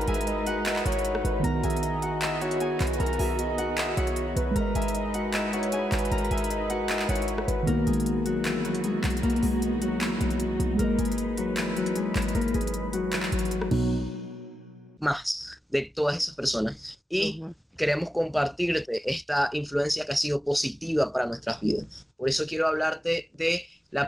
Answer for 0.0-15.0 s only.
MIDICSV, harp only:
0, 0, Header, 1, 2, 480
1, 0, Start_track
1, 0, Key_signature, 5, "major"
1, 0, Tempo, 389610
1, 1774, Time_signature, 4, 2, 24, 8
1, 18446, End_track
2, 0, Start_track
2, 0, Title_t, "Harp"
2, 0, Program_c, 0, 46
2, 0, Note_on_c, 0, 64, 72
2, 0, Note_on_c, 0, 66, 62
2, 0, Note_on_c, 0, 70, 85
2, 0, Note_on_c, 0, 76, 89
2, 0, Note_on_c, 0, 78, 77
2, 0, Note_on_c, 0, 82, 108
2, 97, Note_on_c, 0, 80, 93
2, 106, Note_on_c, 0, 68, 67
2, 569, Note_off_c, 0, 78, 0
2, 574, Note_on_c, 0, 78, 99
2, 579, Note_off_c, 0, 66, 0
2, 584, Note_on_c, 0, 66, 69
2, 810, Note_off_c, 0, 76, 0
2, 815, Note_on_c, 0, 76, 79
2, 819, Note_off_c, 0, 64, 0
2, 824, Note_on_c, 0, 64, 60
2, 1052, Note_off_c, 0, 78, 0
2, 1057, Note_on_c, 0, 78, 85
2, 1062, Note_off_c, 0, 66, 0
2, 1067, Note_on_c, 0, 66, 64
2, 1578, Note_off_c, 0, 82, 0
2, 1773, Note_on_c, 0, 82, 115
2, 1778, Note_off_c, 0, 70, 0
2, 1783, Note_on_c, 0, 70, 79
2, 1945, Note_off_c, 0, 80, 0
2, 2014, Note_on_c, 0, 80, 85
2, 2019, Note_off_c, 0, 68, 0
2, 2024, Note_on_c, 0, 68, 67
2, 2490, Note_off_c, 0, 78, 0
2, 2495, Note_on_c, 0, 78, 84
2, 2500, Note_off_c, 0, 66, 0
2, 2505, Note_on_c, 0, 66, 64
2, 2730, Note_off_c, 0, 76, 0
2, 2735, Note_on_c, 0, 76, 86
2, 2740, Note_off_c, 0, 64, 0
2, 2745, Note_on_c, 0, 64, 73
2, 2969, Note_off_c, 0, 78, 0
2, 2974, Note_on_c, 0, 78, 85
2, 2979, Note_off_c, 0, 66, 0
2, 2984, Note_on_c, 0, 66, 67
2, 3208, Note_off_c, 0, 80, 0
2, 3213, Note_on_c, 0, 80, 86
2, 3218, Note_off_c, 0, 68, 0
2, 3223, Note_on_c, 0, 68, 64
2, 3497, Note_off_c, 0, 82, 0
2, 3693, Note_on_c, 0, 82, 109
2, 3698, Note_off_c, 0, 70, 0
2, 3703, Note_on_c, 0, 70, 88
2, 3929, Note_off_c, 0, 80, 0
2, 3934, Note_on_c, 0, 80, 78
2, 3939, Note_off_c, 0, 68, 0
2, 3944, Note_on_c, 0, 68, 68
2, 4409, Note_off_c, 0, 78, 0
2, 4414, Note_on_c, 0, 78, 97
2, 4419, Note_off_c, 0, 66, 0
2, 4424, Note_on_c, 0, 66, 74
2, 4648, Note_off_c, 0, 76, 0
2, 4653, Note_on_c, 0, 76, 84
2, 4658, Note_off_c, 0, 64, 0
2, 4663, Note_on_c, 0, 64, 62
2, 4889, Note_off_c, 0, 78, 0
2, 4894, Note_on_c, 0, 78, 76
2, 4899, Note_off_c, 0, 66, 0
2, 4904, Note_on_c, 0, 66, 62
2, 5417, Note_off_c, 0, 82, 0
2, 5612, Note_on_c, 0, 82, 103
2, 5616, Note_off_c, 0, 70, 0
2, 5621, Note_on_c, 0, 70, 84
2, 5782, Note_off_c, 0, 80, 0
2, 5856, Note_on_c, 0, 80, 86
2, 5861, Note_off_c, 0, 68, 0
2, 5866, Note_on_c, 0, 68, 70
2, 6331, Note_off_c, 0, 78, 0
2, 6336, Note_on_c, 0, 78, 76
2, 6341, Note_off_c, 0, 66, 0
2, 6346, Note_on_c, 0, 66, 61
2, 6569, Note_off_c, 0, 76, 0
2, 6574, Note_on_c, 0, 76, 86
2, 6579, Note_off_c, 0, 64, 0
2, 6583, Note_on_c, 0, 64, 74
2, 6808, Note_off_c, 0, 78, 0
2, 6813, Note_on_c, 0, 78, 81
2, 6818, Note_off_c, 0, 66, 0
2, 6823, Note_on_c, 0, 66, 62
2, 7051, Note_off_c, 0, 80, 0
2, 7056, Note_on_c, 0, 80, 79
2, 7061, Note_off_c, 0, 68, 0
2, 7066, Note_on_c, 0, 68, 63
2, 7336, Note_off_c, 0, 82, 0
2, 7533, Note_on_c, 0, 82, 108
2, 7538, Note_off_c, 0, 70, 0
2, 7543, Note_on_c, 0, 70, 83
2, 7771, Note_off_c, 0, 80, 0
2, 7776, Note_on_c, 0, 80, 92
2, 7781, Note_off_c, 0, 68, 0
2, 7786, Note_on_c, 0, 68, 65
2, 8248, Note_off_c, 0, 78, 0
2, 8253, Note_on_c, 0, 78, 96
2, 8258, Note_off_c, 0, 66, 0
2, 8263, Note_on_c, 0, 66, 69
2, 8489, Note_off_c, 0, 76, 0
2, 8494, Note_on_c, 0, 76, 80
2, 8499, Note_off_c, 0, 64, 0
2, 8504, Note_on_c, 0, 64, 60
2, 8731, Note_off_c, 0, 78, 0
2, 8736, Note_on_c, 0, 78, 85
2, 8741, Note_off_c, 0, 66, 0
2, 8746, Note_on_c, 0, 66, 63
2, 9257, Note_off_c, 0, 82, 0
2, 9447, Note_off_c, 0, 70, 0
2, 9452, Note_on_c, 0, 70, 106
2, 9463, Note_on_c, 0, 58, 80
2, 9624, Note_off_c, 0, 80, 0
2, 9687, Note_off_c, 0, 68, 0
2, 9692, Note_on_c, 0, 68, 84
2, 9702, Note_on_c, 0, 56, 63
2, 10168, Note_off_c, 0, 66, 0
2, 10173, Note_on_c, 0, 66, 80
2, 10183, Note_on_c, 0, 54, 60
2, 10409, Note_off_c, 0, 64, 0
2, 10414, Note_on_c, 0, 64, 88
2, 10423, Note_on_c, 0, 52, 68
2, 10617, Note_off_c, 0, 76, 0
2, 10647, Note_off_c, 0, 54, 0
2, 10647, Note_off_c, 0, 66, 0
2, 10652, Note_on_c, 0, 66, 84
2, 10662, Note_on_c, 0, 54, 67
2, 10717, Note_off_c, 0, 78, 0
2, 10886, Note_off_c, 0, 68, 0
2, 10887, Note_off_c, 0, 56, 0
2, 10891, Note_on_c, 0, 68, 83
2, 10901, Note_on_c, 0, 56, 65
2, 11368, Note_off_c, 0, 70, 0
2, 11373, Note_on_c, 0, 70, 106
2, 11378, Note_off_c, 0, 58, 0
2, 11383, Note_on_c, 0, 58, 86
2, 11609, Note_off_c, 0, 56, 0
2, 11609, Note_off_c, 0, 68, 0
2, 11614, Note_on_c, 0, 68, 78
2, 11624, Note_on_c, 0, 56, 65
2, 12089, Note_off_c, 0, 66, 0
2, 12090, Note_off_c, 0, 54, 0
2, 12094, Note_on_c, 0, 66, 96
2, 12105, Note_on_c, 0, 54, 73
2, 12328, Note_off_c, 0, 52, 0
2, 12328, Note_off_c, 0, 64, 0
2, 12333, Note_on_c, 0, 64, 83
2, 12343, Note_on_c, 0, 52, 63
2, 12569, Note_off_c, 0, 54, 0
2, 12569, Note_off_c, 0, 66, 0
2, 12574, Note_on_c, 0, 66, 78
2, 12584, Note_on_c, 0, 54, 64
2, 13287, Note_off_c, 0, 70, 0
2, 13292, Note_on_c, 0, 70, 105
2, 13296, Note_off_c, 0, 58, 0
2, 13301, Note_on_c, 0, 58, 80
2, 13356, Note_off_c, 0, 52, 0
2, 13356, Note_off_c, 0, 54, 0
2, 13356, Note_off_c, 0, 56, 0
2, 13531, Note_off_c, 0, 68, 0
2, 13536, Note_on_c, 0, 68, 85
2, 13545, Note_on_c, 0, 56, 68
2, 14011, Note_off_c, 0, 66, 0
2, 14016, Note_on_c, 0, 66, 74
2, 14026, Note_on_c, 0, 54, 61
2, 14248, Note_off_c, 0, 64, 0
2, 14253, Note_on_c, 0, 64, 86
2, 14264, Note_on_c, 0, 52, 73
2, 14488, Note_off_c, 0, 54, 0
2, 14488, Note_off_c, 0, 66, 0
2, 14493, Note_on_c, 0, 66, 76
2, 14503, Note_on_c, 0, 54, 61
2, 14731, Note_off_c, 0, 56, 0
2, 14731, Note_off_c, 0, 68, 0
2, 14736, Note_on_c, 0, 68, 80
2, 14745, Note_on_c, 0, 56, 65
2, 15209, Note_off_c, 0, 70, 0
2, 15214, Note_on_c, 0, 70, 103
2, 15218, Note_off_c, 0, 58, 0
2, 15223, Note_on_c, 0, 58, 83
2, 15435, Note_off_c, 0, 70, 0
2, 15441, Note_off_c, 0, 58, 0
2, 15451, Note_off_c, 0, 56, 0
2, 15451, Note_off_c, 0, 68, 0
2, 15456, Note_on_c, 0, 68, 94
2, 15466, Note_on_c, 0, 56, 65
2, 15676, Note_off_c, 0, 68, 0
2, 15927, Note_off_c, 0, 66, 0
2, 15928, Note_off_c, 0, 54, 0
2, 15932, Note_on_c, 0, 66, 95
2, 15942, Note_on_c, 0, 54, 67
2, 16155, Note_off_c, 0, 66, 0
2, 16169, Note_off_c, 0, 52, 0
2, 16169, Note_off_c, 0, 64, 0
2, 16174, Note_on_c, 0, 64, 79
2, 16184, Note_on_c, 0, 52, 61
2, 16395, Note_off_c, 0, 64, 0
2, 16411, Note_off_c, 0, 54, 0
2, 16416, Note_on_c, 0, 66, 82
2, 16425, Note_on_c, 0, 54, 62
2, 16866, Note_off_c, 0, 66, 0
2, 16878, Note_off_c, 0, 54, 0
2, 16893, Note_on_c, 0, 54, 91
2, 16956, Note_off_c, 0, 52, 0
2, 16956, Note_off_c, 0, 56, 0
2, 17117, Note_off_c, 0, 54, 0
2, 18446, End_track
0, 0, End_of_file